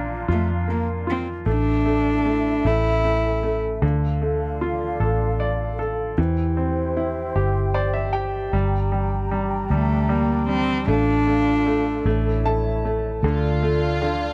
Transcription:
Already playing: A#1 A#2 D4 F4 F5 A#5
0.28 F2 A3 F4
0.68 A#3
1.07 C4 F4
1.46 A1 A3 D4 E4 A4 E5
1.86 A3
2.26 A3
2.65 A1 A3 C#4 E4 A4
3.04 A3
3.43 A3
3.82 D2 D3 D4 F4 A4 F5
4.22 A3
4.61 F4
5.00 A1 A4
5.40 D5
5.79 A4
6.18 E2 E3 E4 G4 C5 G5
6.57 C4
6.97 E4
7.35 G1 G4
7.74 C5 D5
7.94 E5
8.13 G4 G5
8.52 G1 G3 D4 A#5
8.92 G3
9.31 G3
9.70 D2 G3 A3
10.09 G3 A#3
10.48 G3 C4
10.88 A1 A3 D4 F4 A4 F5
11.27 A3
11.67 A3
12.04 A1 A3 E4 C#5 E5
12.45 A3 A5
12.85 A3
13.22 D2 D3 D4 F4 A4 D5
13.63 A3
14.02 D3

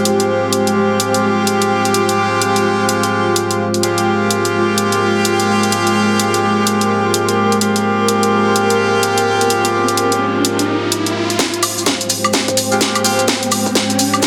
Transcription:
Already playing: G#3 F4 G4 C5
0.05 G#3 C4 F4 G4, closed hi-hat
0.20 closed hi-hat
0.53 closed hi-hat
0.67 closed hi-hat
1.00 closed hi-hat
1.14 closed hi-hat
1.47 closed hi-hat
1.62 closed hi-hat
1.85 closed hi-hat
1.94 closed hi-hat
2.09 closed hi-hat
2.42 closed hi-hat
2.56 closed hi-hat
2.89 closed hi-hat
3.03 closed hi-hat
3.36 closed hi-hat
3.51 closed hi-hat
3.74 closed hi-hat
3.83 G#3 C4 F4 G4 A#4, closed hi-hat
3.98 closed hi-hat
4.31 closed hi-hat
4.45 closed hi-hat
4.78 closed hi-hat
4.92 closed hi-hat
5.25 closed hi-hat
5.40 closed hi-hat
5.63 closed hi-hat
5.72 closed hi-hat
5.87 closed hi-hat
6.20 closed hi-hat
6.34 closed hi-hat
6.67 closed hi-hat
6.81 closed hi-hat
7.14 closed hi-hat
7.29 closed hi-hat
7.52 closed hi-hat
7.61 G#3 C4 F4 G4, closed hi-hat, riser
7.76 closed hi-hat
8.08 closed hi-hat
8.23 closed hi-hat
8.56 closed hi-hat
8.70 closed hi-hat
9.03 closed hi-hat
9.18 closed hi-hat
9.41 closed hi-hat
9.50 closed hi-hat
9.65 closed hi-hat
9.88 closed hi-hat
9.97 closed hi-hat
10.12 closed hi-hat
10.45 closed hi-hat
10.59 closed hi-hat
10.92 closed hi-hat
11.06 closed hi-hat
11.30 closed hi-hat
11.39 G#3 F4 C5 G5, kick, snare, closed hi-hat, riser, maracas
11.54 closed hi-hat
11.63 open hi-hat, high woodblock, maracas
11.78 maracas
11.86 kick, snare, closed hi-hat, maracas
12.01 closed hi-hat, maracas
12.10 open hi-hat, maracas
12.24 high woodblock, maracas
12.33 kick, snare, closed hi-hat, maracas
12.48 kick, closed hi-hat, maracas
12.57 open hi-hat, maracas
12.72 G#3 C4 F4 G4, maracas
12.81 kick, snare, closed hi-hat, maracas
12.95 closed hi-hat, high woodblock, maracas
13.04 G#3 C4 F4 G4, open hi-hat, maracas
13.19 closed hi-hat, maracas
13.28 kick, snare, closed hi-hat, maracas
13.43 closed hi-hat
13.51 open hi-hat, high woodblock, maracas
13.66 kick, maracas
13.75 kick, snare, closed hi-hat, maracas
13.90 closed hi-hat, maracas
13.99 open hi-hat, maracas
14.14 high woodblock, maracas
14.22 kick, snare, closed hi-hat, maracas

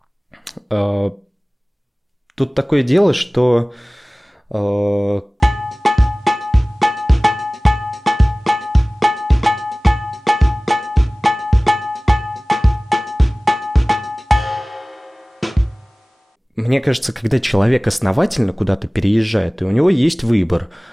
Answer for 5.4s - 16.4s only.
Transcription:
5.43 kick, cross-stick, closed hi-hat, low agogo
5.71 closed hi-hat
5.85 cross-stick, closed hi-hat, low agogo
5.98 kick, closed hi-hat
6.27 cross-stick, closed hi-hat, low agogo
6.41 closed hi-hat
6.54 kick, closed hi-hat
6.82 cross-stick, closed hi-hat, low agogo
6.97 closed hi-hat
7.09 kick, closed hi-hat
7.24 cross-stick, low agogo
7.39 closed hi-hat
7.53 closed hi-hat
7.65 kick, cross-stick, closed hi-hat, low agogo
7.93 closed hi-hat
8.06 cross-stick, closed hi-hat, low agogo
8.19 kick, closed hi-hat
8.46 cross-stick, closed hi-hat, low agogo
8.61 closed hi-hat
8.74 kick, closed hi-hat
9.02 cross-stick, closed hi-hat, low agogo
9.16 closed hi-hat
9.29 kick, closed hi-hat
9.43 cross-stick, low agogo
9.57 closed hi-hat
9.71 closed hi-hat
9.85 kick, cross-stick, closed hi-hat, low agogo
10.13 closed hi-hat
10.27 cross-stick, closed hi-hat, low agogo
10.40 kick, closed hi-hat
10.68 cross-stick, closed hi-hat, low agogo
10.82 closed hi-hat
10.96 kick, closed hi-hat
11.24 cross-stick, closed hi-hat, low agogo
11.39 closed hi-hat
11.52 kick, closed hi-hat
11.67 cross-stick, low agogo
11.81 closed hi-hat
11.95 closed hi-hat
12.08 kick, cross-stick, closed hi-hat, low agogo
12.36 closed hi-hat
12.50 cross-stick, closed hi-hat, low agogo
12.64 kick, closed hi-hat
12.92 cross-stick, closed hi-hat, low agogo
13.07 closed hi-hat
13.20 kick, closed hi-hat
13.47 cross-stick, closed hi-hat, low agogo
13.62 closed hi-hat
13.76 kick, closed hi-hat
13.89 cross-stick, low agogo
14.03 closed hi-hat
14.18 closed hi-hat
14.31 kick, crash, low agogo
15.43 snare
15.57 kick

